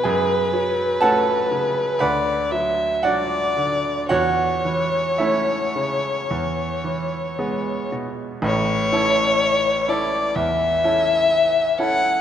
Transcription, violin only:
\new Staff \with { instrumentName = "Violin" } { \time 4/4 \key a \major \tempo 4 = 60 b'2 d''8 e''8 d''4 | cis''2.~ cis''8 r8 | cis''4. d''8 e''4. fis''8 | }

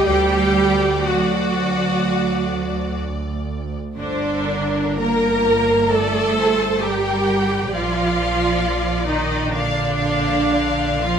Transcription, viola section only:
\new Staff \with { instrumentName = "Viola section" } { \time 4/4 \key g \minor \tempo 4 = 65 g'4 fis'2 r4 | d'4 bes'4 a'4 g'4 | f'4. ees'8 d'4.~ d'16 f'16 | }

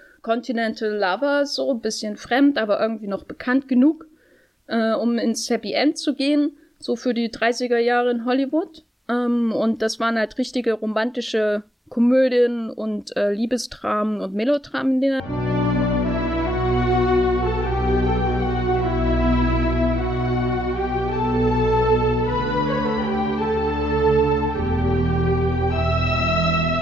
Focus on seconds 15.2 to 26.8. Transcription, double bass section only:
\new Staff \with { instrumentName = "Double bass section" } { \clef bass \time 6/8 \key b \minor \tempo 4. = 52 b,,4. b,,4. | b,,4. b,,4. | b,,4. b,,4. | d,4. d,4. |
e,,4. e,,4. | }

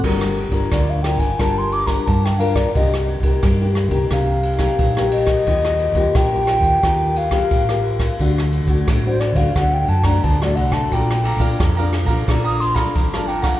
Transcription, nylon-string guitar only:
\new Staff \with { instrumentName = "Nylon-string guitar" } { \time 4/4 \key g \minor \tempo 4 = 88 << { <d' f' bes'>8 r16 <d' f' bes'>8. <d' f' bes'>16 r16 <d' f' bes'>8. <d' f' bes'>8. <d' f' bes'>8 | <bes ees' g'>8 r16 <bes ees' g'>8 <bes ees' g'>8 <bes ees' g'>16 <bes ees' g'>8. <bes ees' g'>8 <bes ees' g'>8. | <bes f' g'>8. <bes f' g'>8 <bes f' g'>8. <bes f' g'>8. <bes f' g'>8 <bes f' g'>8. | <a d' fis'>8. <a d' fis'>8 <a d' fis'>8 <a d' fis'>16 <a d' fis'>8 r16 <a d' fis'>8 <a d' fis'>8. |
<d' f' a'>8 r16 <d' f' a'>8 <d' f' a'>8 <d' f' a'>16 <d' f' a'>8. <d' f' a'>8 <d' f' a'>8. | } \\ { g4 d4 g4 d4 | c4 g,4 c4 g,4 | ees4 bes,4 ees4 r4 | d4 a,4 d4 a,4 |
bes4 f4 bes4 f4 | } >> }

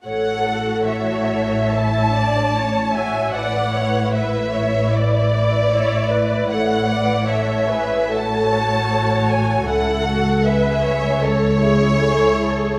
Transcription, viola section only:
\new Staff \with { instrumentName = "Viola section" } { \time 4/4 \key a \major \tempo 4 = 76 a'4 cis''4 e''8 d''8 cis''8 e''8 | d''8 cis''8 b'8 cis''8 d''4 cis''8 b'8 | a'8 d''8 cis''8 b'8 a'8 cis''4. | a'4 b'8 cis''8 a'8 gis'8 a'8 gis'8 | }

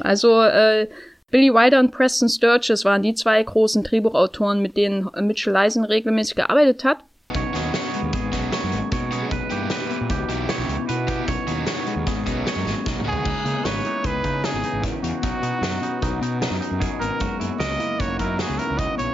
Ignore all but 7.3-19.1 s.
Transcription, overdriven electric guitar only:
\new Staff \with { instrumentName = "Overdriven electric guitar" } { \time 5/4 \key b \major \tempo 4 = 152 <fis b dis' fis'>8 <fis b dis' fis'>8 <fis b dis' fis'>8 r4 <fis b dis' fis'>8 <fis b dis' fis'>8 r4 <fis b dis' fis'>8 | r8 <e b e' g'>8 <e b e' g'>8 r4 <e b e' g'>8 <e b e' g'>8 r4 <e b e' g'>8 | r8 <fis b dis' fis'>8 <fis b dis' fis'>8 r4 <fis b dis' fis'>8 <fis b dis' fis'>8 r4 <fis b dis' fis'>8 | r1 r4 |
r1 r4 | r1 r4 | }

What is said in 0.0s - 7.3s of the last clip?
Also äh, Billy Wilder und Preston Sturges waren die zwei großen Drehbuchautoren, mit denen Mitchell Leisen regelmäßig gearbeitet hat.